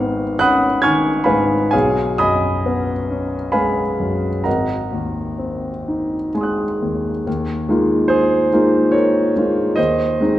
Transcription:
Already playing: G#1 G#2 F5 A#5 C#6 F6
0.00 B3
0.39 C#4 F#5 B5 D#6 F#6
0.82 D#3 G#5 C#6 F6 G#6
1.24 G#2 B4 F5 G#5 B5
1.71 B1 G#4 C#5 F5 G#5
2.18 F#2 D#5 G#5 B5 D#6
2.66 B3
3.10 C#4
3.52 G#3 B4 F5 G#5 B5
4.00 F#2
4.44 G#1 A#4 D#5 F#5 A#5
4.93 D#2
5.38 C4
5.88 D#4
6.34 G#3 G#5 C6
6.41 D#6 F#6
6.82 D#2
7.27 D#2
7.69 G#3 A#3 D#4 F4
8.08 G#4 C5
8.53 G#3 A#3 D#4 F4
8.92 A#4 C#5
9.36 G#3 A#3 D#4 F4
9.76 D#2 C5 D#5
10.21 G#3 C4 D#4

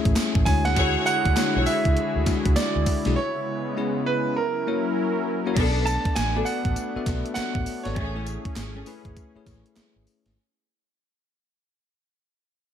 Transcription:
Already playing: A3 C#4 E4 G#4 C#5 E5
0.05 A1, kick, closed hi-hat
0.16 snare, clap, closed hi-hat, tambourine
0.35 A1, kick
0.45 D2 D3 G#3 D4 E4 F#4 G#4 C#5 G#5, kick, open hi-hat, tambourine
0.65 F#5, snare, closed hi-hat
0.76 E4 F#4 G#4 C#5, kick, closed hi-hat, tambourine
1.06 F#5, closed hi-hat, tambourine
1.25 D2, kick, closed hi-hat
1.37 G#3 D4 E4 F#4 C#5, snare, clap, closed hi-hat, tambourine
1.56 B1 E4 F#4 G#4 C#5
1.66 E5, clap, open hi-hat, tambourine
1.85 C#2, kick, closed hi-hat
1.97 muted fingered electric bass stroke, closed hi-hat
2.16 D2
2.26 G#3 D4 E4 F#4 E5, kick, snare, closed hi-hat, tambourine
2.46 C#2, kick, closed hi-hat
2.56 D5, snare, clap, closed hi-hat, tambourine
2.76 D2
2.86 kick, open hi-hat, tambourine
3.05 B1 G#3 D4 E4 F#4 G#4, snare, closed hi-hat
3.16 C#3 G#3 B3 C#5
3.77 B3 C#4 E4 G#4 C#5
4.06 B4
4.36 F#3 C#4 E4 A#4
4.67 A#3 C#4 E4 F#4 C#5
5.46 A#3 C#4 E4 F#4 C#5
5.56 B1 A3 B3 D4 A4, kick, closed hi-hat, crash
5.86 A5, closed hi-hat, tambourine
6.05 kick, closed hi-hat
6.15 A1 G#5, snare, clap, closed hi-hat, tambourine
6.35 B3 D4 F#4 A4 D5
6.45 F#5, open hi-hat, tambourine
6.65 A1, kick, closed hi-hat
6.76 closed hi-hat, tambourine
6.96 B3 F#4 A4 E5, muted fingered electric bass stroke
7.06 B1, kick, snare, closed hi-hat, tambourine
7.26 closed hi-hat
7.34 B3 F#4 A4 C#5 F#5, muted fingered electric bass stroke, snare, clap, closed hi-hat, tambourine
7.55 A1, kick
7.66 open hi-hat, tambourine
7.83 G#1 B3 F#4 A4 C#5 D5, snare, closed hi-hat
7.96 A1 A3 C#4 G#4, kick, closed hi-hat
8.15 A3 E4 G#4 C#5
8.27 closed hi-hat, tambourine
8.45 kick, closed hi-hat
8.56 G#1, snare, clap, closed hi-hat, tambourine
8.75 A3 C#4 G#4
8.86 A3 E4 G#4 B4, open hi-hat, tambourine
9.05 G#1, kick, closed hi-hat
9.17 kick, closed hi-hat, tambourine
9.35 A3 E4 G#4 C#5, muted fingered electric bass stroke
9.46 A1, kick, snare, closed hi-hat, tambourine
9.66 closed hi-hat
9.76 muted fingered electric bass stroke, snare, clap, closed hi-hat, tambourine
9.96 G#1
10.07 open hi-hat, tambourine
10.26 G#1, snare, closed hi-hat

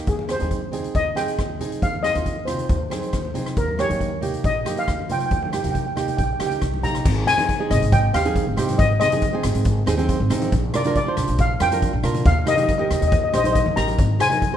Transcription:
0.07 D#2 G#4, kick, closed hi-hat
0.19 high conga
0.28 C4 D#4 G#4 C5, cross-stick, closed hi-hat
0.39 D#2 C4 D#4 G#4, closed hi-hat, high conga
0.51 kick, closed hi-hat
0.72 C4 D#4 G#4, closed hi-hat, low conga
0.84 closed hi-hat
0.95 D#2 D#5, kick, closed hi-hat
1.15 C4 D#4 G#4 G5, cross-stick, closed hi-hat, high conga
1.28 closed hi-hat
1.39 D#2, kick, cross-stick, closed hi-hat
1.59 C4 D#4 G#4, closed hi-hat, high conga, low conga
1.72 closed hi-hat
1.82 D#2 F5, kick, closed hi-hat
1.94 high conga
2.03 C4 D#4 G#4 D#5, cross-stick, closed hi-hat
2.14 D#2 C4 D#4 F4, closed hi-hat, high conga
2.26 kick, closed hi-hat
2.45 C4 D#4 F4 C5, cross-stick, closed hi-hat, low conga
2.54 C5
2.59 C5, closed hi-hat
2.69 D#2 C5, kick, closed hi-hat
2.77 C5
2.84 C5
2.90 C4 D#4 G#4 C5, cross-stick, closed hi-hat, high conga
3.00 C5, closed hi-hat
3.07 C5
3.13 D#2 C5, kick, cross-stick, closed hi-hat
3.22 C5, high conga
3.34 C4 D#4 G#4, closed hi-hat, high conga, low conga
3.46 cross-stick, closed hi-hat
3.57 D#2 A#4, kick, closed hi-hat
3.68 high conga
3.78 A#3 D#4 G4 C#5, cross-stick, closed hi-hat
3.88 D#2 A#3 D#4 G4, closed hi-hat, high conga
4.01 kick, closed hi-hat
4.21 A#3 D#4 G4, closed hi-hat, low conga
4.34 closed hi-hat
4.44 A#1 D#5, kick, closed hi-hat
4.65 A#3 D#4 G4, cross-stick, closed hi-hat, high conga
4.77 F5, closed hi-hat
4.88 D#2, kick, cross-stick, closed hi-hat
4.99 high conga
5.09 A#3 D#4 F4 G5, closed hi-hat, high conga, low conga
5.19 G5, closed hi-hat
5.26 G5
5.31 D#2 G5, kick, closed hi-hat
5.42 G5, high conga
5.50 A#3 D#4 G5, cross-stick, closed hi-hat
5.54 G4 G5
5.63 D#2 A#3 D#4 G4 G5, closed hi-hat, high conga, low conga
5.71 G5, kick, closed hi-hat
5.86 G5
5.96 A#3 D#4 G4, cross-stick, closed hi-hat, low conga
6.01 G5
6.08 G5, closed hi-hat
6.17 A#1 G5, kick, closed hi-hat
6.24 G5
6.33 G5
6.39 C#2 A#3 D#4 G4 G5, cross-stick, closed hi-hat, high conga
6.46 G5
6.51 closed hi-hat
6.62 C2, kick, cross-stick, closed hi-hat
6.74 high conga
6.83 A#1 A#3 D#4 G4 A#5, closed hi-hat, high conga, low conga
6.95 cross-stick, closed hi-hat
7.05 G#1, kick, crash
7.26 C4 D#4 G#4 G#5, cross-stick, closed hi-hat, low conga
7.37 C4 D#4 G#4, closed hi-hat, high conga
7.49 kick, closed hi-hat
7.59 C4 D#4 G#4
7.70 G#1 D#5, cross-stick, closed hi-hat, low conga
7.82 G#1, closed hi-hat
7.92 G5, kick, closed hi-hat
8.13 D#2 C4 D#4 G4 F5, cross-stick, closed hi-hat
8.25 C4 D#4 G#4, closed hi-hat, high conga
8.36 kick, closed hi-hat
8.47 G#1
8.57 G#2 C4 D#4 G4, cross-stick, closed hi-hat, low conga
8.69 closed hi-hat, high conga
8.78 G#1 D#5, kick, closed hi-hat
9.00 C4 D#4 G#4 D#5, cross-stick, closed hi-hat, low conga
9.11 C4 D#4 G#4, closed hi-hat, high conga
9.22 kick, closed hi-hat
9.33 C4 D#4 G#4
9.43 G#1, cross-stick, closed hi-hat, low conga
9.55 G#1, closed hi-hat
9.65 kick, closed hi-hat
9.86 D#2 C4 D#4 G#4, cross-stick, closed hi-hat
9.97 C4 D#4 G#4, closed hi-hat, high conga
10.09 C5, kick, closed hi-hat
10.20 G#1
10.30 A1 C4 D#4 G#4, cross-stick, closed hi-hat, low conga
10.42 closed hi-hat, high conga
10.52 A#1, kick, closed hi-hat
10.73 D4 F4 A#4 D5, cross-stick, closed hi-hat, low conga
10.84 D4 F4 A#4, closed hi-hat, high conga
10.95 D5, kick, closed hi-hat
11.06 D4 F4 C5
11.17 A#1, cross-stick, closed hi-hat, low conga
11.28 A#1, closed hi-hat
11.38 F5, kick, closed hi-hat
11.60 F2 D4 F4 A#4 G5, cross-stick, closed hi-hat
11.71 D4 F4 A#4, closed hi-hat, high conga
11.82 kick, closed hi-hat
11.93 A#1
12.03 A#2 D4 F4 A#4, cross-stick, closed hi-hat, low conga
12.15 closed hi-hat, high conga
12.26 D#2 F5, kick, closed hi-hat, low conga
12.46 D#4 G4 A#4 D#5, cross-stick, closed hi-hat, low conga
12.56 D#4 G4 A#4 D#5, closed hi-hat, high conga
12.63 D#5
12.69 D#5, kick, closed hi-hat
12.78 D#4 G4 A#4 D#5, high conga
12.85 D#5
12.90 D#2 D#5, cross-stick, closed hi-hat, low conga
13.01 D#2 D#5, closed hi-hat
13.07 D#5
13.12 kick, closed hi-hat
13.16 D#5
13.24 D#5
13.29 D#4 G4 D#5
13.34 A#1 C5 D#5, cross-stick, closed hi-hat
13.44 D#4 G4 C5 D#5, closed hi-hat, high conga
13.52 D#5, kick, closed hi-hat
13.59 D#5
13.66 D#2, high conga
13.76 A1 D#4 G4 A#4 A#5, cross-stick, closed hi-hat
13.88 closed hi-hat, high conga
13.98 G#1, kick, closed hi-hat
14.19 D#4 G#4 C5 G#5, cross-stick, closed hi-hat, low conga
14.30 D#4 G#4 A#4, closed hi-hat, high conga
14.42 kick, closed hi-hat
14.52 D#4 G#4

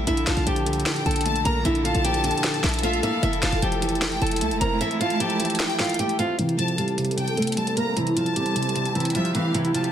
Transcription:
0.07 A#1 A#2 D3 E4 A4 E5, closed hi-hat
0.17 closed hi-hat
0.27 A#1 D3 F4 F5 A5, finger snap, snare, closed hi-hat
0.37 A#1, closed hi-hat
0.47 A#1 F3 G4 G5, closed hi-hat
0.56 closed hi-hat
0.66 C2 D3, closed hi-hat
0.73 closed hi-hat
0.80 closed hi-hat
0.86 D3 G5, finger snap, snare, closed hi-hat
0.96 closed hi-hat
1.06 A#1 D3 A4 A5, closed hi-hat
1.11 closed hi-hat
1.16 closed hi-hat
1.21 closed hi-hat
1.26 A3 A5, closed hi-hat
1.36 closed hi-hat
1.45 A#1 A#3 A#4 A#5, closed hi-hat
1.65 A#1 D3 E4 E5, closed hi-hat
1.75 closed hi-hat
1.85 D3 F4 F5 A5, closed hi-hat
1.95 A#1, closed hi-hat
2.05 F3 G4 G5, closed hi-hat
2.14 closed hi-hat
2.24 D3, closed hi-hat, open hi-hat
2.31 closed hi-hat
2.37 closed hi-hat
2.44 D3, finger snap, snare, closed hi-hat
2.54 closed hi-hat
2.64 A#1 D3 E4 E5, finger snap, snare, closed hi-hat
2.69 closed hi-hat
2.74 closed hi-hat
2.79 A3, closed hi-hat
2.83 F4 E5 F5, closed hi-hat
2.93 closed hi-hat
3.03 A#3 E4 E5 F5, closed hi-hat
3.23 F1 E3 A3 E4 E5, closed hi-hat
3.33 closed hi-hat
3.42 F1 E3 F4 F5 A5, finger snap, snare, closed hi-hat
3.52 F1, closed hi-hat
3.62 F1 F3 G4 G5, closed hi-hat
3.72 closed hi-hat
3.82 E3, closed hi-hat
3.89 closed hi-hat
3.95 closed hi-hat
4.02 E3 G5, finger snap, snare, closed hi-hat
4.12 closed hi-hat
4.21 F1 E3 A4 A5, closed hi-hat
4.27 closed hi-hat
4.31 closed hi-hat
4.36 closed hi-hat
4.41 C2 A3 A5, closed hi-hat
4.51 F1, closed hi-hat
4.61 F1 C4 A#4 A#5, closed hi-hat
4.81 E3 E4 E5, closed hi-hat
4.91 closed hi-hat
5.00 E3 F4 F5 A5, closed hi-hat
5.10 closed hi-hat
5.20 F3 G4 G5, closed hi-hat
5.30 closed hi-hat
5.40 E3, closed hi-hat, open hi-hat
5.45 closed hi-hat
5.50 closed hi-hat
5.55 closed hi-hat
5.59 E3 G5, finger snap, snare, closed hi-hat
5.70 closed hi-hat
5.79 E3 F4 F5, finger snap, snare, closed hi-hat
5.84 closed hi-hat
5.89 closed hi-hat
5.94 closed hi-hat
5.99 A3 G4 G5, closed hi-hat
6.09 closed hi-hat
6.19 C4 F4 F5, closed hi-hat
6.39 C3 E3 G3 C4 A4, closed hi-hat
6.49 closed hi-hat
6.58 C3 F3 F4 A5, closed hi-hat
6.68 closed hi-hat
6.78 E3 G3 G4, closed hi-hat
6.88 closed hi-hat
6.98 C3, closed hi-hat
7.05 closed hi-hat
7.11 closed hi-hat
7.17 C3 G5, closed hi-hat
7.28 closed hi-hat
7.37 C3 A3 A4, closed hi-hat
7.42 closed hi-hat
7.47 closed hi-hat
7.52 closed hi-hat
7.57 G3 A5, closed hi-hat
7.67 closed hi-hat
7.77 A3 A#3 A#4 A#5, closed hi-hat
7.97 C3 E3 E4, closed hi-hat
8.07 closed hi-hat
8.16 C3 F3 F4 A5, closed hi-hat
8.26 closed hi-hat
8.36 E3 G3 G4, closed hi-hat
8.46 closed hi-hat
8.56 C3, closed hi-hat
8.62 closed hi-hat
8.69 closed hi-hat
8.75 C3 G4, closed hi-hat
8.85 closed hi-hat
8.95 C3 E3 E4, closed hi-hat
9.00 closed hi-hat
9.05 closed hi-hat
9.10 closed hi-hat
9.15 F3 G3 F4 E5, closed hi-hat
9.25 closed hi-hat
9.35 E3 A3 E4 F5, closed hi-hat
9.54 C3 E3 E4, closed hi-hat
9.65 closed hi-hat
9.74 C3 F3 F4 A5, closed hi-hat
9.84 closed hi-hat

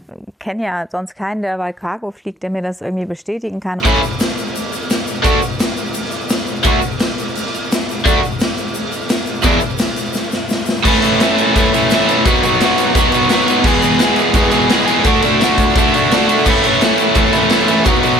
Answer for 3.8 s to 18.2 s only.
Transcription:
3.84 A2 E3 A3 C#4 E4, kick, crash, shaker
3.95 shaker
4.03 crash, shaker
4.12 shaker
4.20 snare, crash, shaker
4.29 shaker
4.38 crash, shaker
4.47 shaker
4.55 crash, shaker
4.72 crash, shaker
4.90 snare, crash, shaker
5.07 crash, shaker
5.23 D3 A3 D4 F#4, kick, crash, shaker
5.42 crash, shaker
5.52 shaker
5.59 snare, crash, shaker
5.77 crash, shaker
5.86 shaker
5.94 crash, shaker
6.04 snare
6.11 crash, shaker
6.21 shaker
6.29 snare, crash, shaker
6.46 crash, shaker
6.55 shaker
6.63 D3 A3 D4 F#4, kick, crash, shaker
6.82 crash, shaker
6.99 snare, crash, shaker
7.18 crash, shaker
7.35 crash, shaker
7.46 snare
7.55 crash, shaker
7.64 shaker
7.71 snare, crash, shaker
7.89 crash, shaker
7.99 shaker
8.04 D3 A3 D4 F#4, kick, crash, shaker
8.23 crash, shaker
8.31 shaker
8.40 snare, crash, shaker
8.58 crash, shaker
8.67 shaker
8.75 crash, shaker
8.92 crash, shaker
9.01 shaker
9.09 snare, crash, shaker
9.26 crash, shaker
9.35 shaker
9.42 E2 B2 E3 G#3 D4, kick, crash, shaker
9.47 E4
9.60 crash, shaker
9.78 snare, crash, shaker
9.96 crash, shaker
10.05 shaker
10.13 snare, shaker
10.23 shaker
10.32 snare, shaker
10.49 snare, shaker
10.59 shaker
10.66 snare, shaker
10.77 shaker
10.84 A2 E3 A3 C#4, kick, crash, shaker
10.88 E4
10.95 shaker
11.01 A3 C#4 E4, ride, shaker
11.13 shaker
11.20 E3 A3 C#4, snare, ride, shaker
11.24 E4
11.38 ride, shaker
11.55 A2 E3 A3 C#4, kick, ride, shaker
11.59 E4
11.65 shaker
11.73 A3 C#4 E4, ride, shaker
11.82 shaker
11.90 E3 A3 C#4, snare, ride, shaker
11.94 E4
12.07 C#4 E4, ride, shaker
12.12 A3
12.25 B2 F#3 B3 D#4 F#4, kick, ride, shaker
12.35 shaker
12.43 D#4 F#4, ride, shaker
12.47 B3
12.54 shaker
12.60 F#3 B3 D#4 F#4, snare, ride, shaker
12.78 ride, shaker
12.95 B2 F#3 B3 D#4, kick, ride, shaker
12.99 F#4
13.12 D#4 F#4, ride, shaker
13.17 B3
13.29 F#3 B3 D#4, snare, ride, shaker
13.33 F#4
13.41 shaker
13.47 D#4 F#4, ride, shaker
13.51 B3
13.62 E2 B2 E3 G#3, kick, crash, shaker
13.67 B3 G#4
13.75 shaker
13.80 G#3 B3 G#4, ride, shaker
13.84 E3
13.98 E3 G#3 B3, snare, ride, shaker
14.03 G#4
14.16 ride, shaker
14.33 E2 B2 E3 G#3 B3 G#4, kick, ride, shaker
14.50 E3 G#3 B3 G#4, ride, shaker
14.61 shaker
14.69 E3 G#3 B3, snare, ride, shaker
14.73 G#4
14.79 shaker
14.86 E3 G#3 B3 G#4, ride, shaker
15.03 D3 A3 D4, kick, ride, shaker
15.07 F#4
15.15 shaker
15.22 A3 D4 F#4, ride, shaker
15.39 D3 A3 D4, snare, ride, shaker
15.43 F#4
15.58 kick, ride, shaker
15.69 shaker
15.75 D3 A3 D4 F#4, kick, ride, shaker
15.93 A3 D4 F#4, ride, shaker
16.04 shaker
16.10 D3 A3 D4, snare, ride, shaker
16.14 F#4
16.21 shaker
16.27 A3 D4 F#4, ride, shaker
16.38 shaker
16.45 A2 E3 A3 C#4, kick, crash, shaker
16.50 E4
16.57 shaker
16.63 C#4 E4, ride, shaker
16.67 A3
16.73 shaker
16.81 E3 A3 C#4, snare, ride, shaker
16.85 E4
16.98 ride, shaker
17.15 A2 E3 A3 C#4, kick, ride, shaker
17.20 E4
17.26 shaker
17.33 C#4 E4, ride, shaker
17.38 A3
17.50 E3 A3 C#4, snare, ride, shaker
17.55 E4
17.60 shaker
17.68 C#4 E4, ride, shaker
17.72 A3
17.84 B2 F#3 B3 D#4, kick, ride, shaker
17.88 F#4
17.94 shaker
18.01 D#4 F#4, ride, shaker
18.05 B3

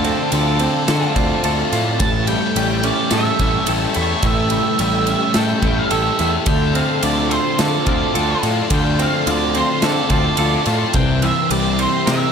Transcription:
Already playing: D2 D3 C4 F4 A4 D5 F5 D6
0.04 A3 C4, ride
0.32 D2 D3 F4 A4, ride
0.59 C4, ride
0.88 D3 A3 F4 A4, snare, ride
1.16 D2 C4 F4, kick, ride
1.44 D2 F4 A4, ride
1.73 A2 A3 F4 A4, snare, ride
2.00 A1 A2 E3 E5 G5 A5 C#6, kick, ride
2.27 G3 A3 G5, ride
2.56 A1 G3 G4, ride
2.83 C#4 D5, ride
3.11 A2 A3 E4 A4 E5, snare, ride
3.39 A1 C#4 E4, kick, ride
3.67 A1 E4 G4 A4, ride
3.94 E2 A3 E4 A4, ride
4.01 C#5
4.23 A1 A2 E3 E5, kick, ride
4.50 G3 A3, ride
4.79 A1 G3 G4 E5, ride
5.06 C#4 E5, ride
5.34 A2 A3 E4 A4 G5, snare, ride
5.62 A1 C#4 E4, kick, ride
5.79 F5
5.90 A1 E4 G4 A4 E5, ride
6.17 E2 A3 E4 A4, snare, ride
6.46 D2 D3 A3 D5 F5 G5 C6, kick, ride
6.73 A3 C4 F5, ride
7.02 D2 D3 F4 D5, ride
7.29 C4 C5, ride
7.58 D3 A3 F4 A4 D5, snare, ride
7.86 D2 C4 F4 D5, kick, ride
8.14 D2 F4 A4, ride
8.43 A2 A3 F4 A4, snare, ride
8.70 D2 D3 A3 G5, kick, ride
8.99 A3 C4 F5, ride
9.27 D2 D3 F4 D5, ride
9.55 C4 C5, ride
9.82 D3 A3 F4 A4 D5, snare, ride
10.10 D2 C4 F4 D5, kick, ride
10.37 D2 F4 A4, ride
10.66 A2 A3 F4 A4, snare, ride
10.93 C2 C3 E3 A#4 E5 G5, kick, ride
11.22 E3 A#3 E5, ride
11.51 C2 G3 G4 D5, ride
11.79 C4 C5, ride
12.06 C3 A#3 E4 A#4 E5, snare, ride

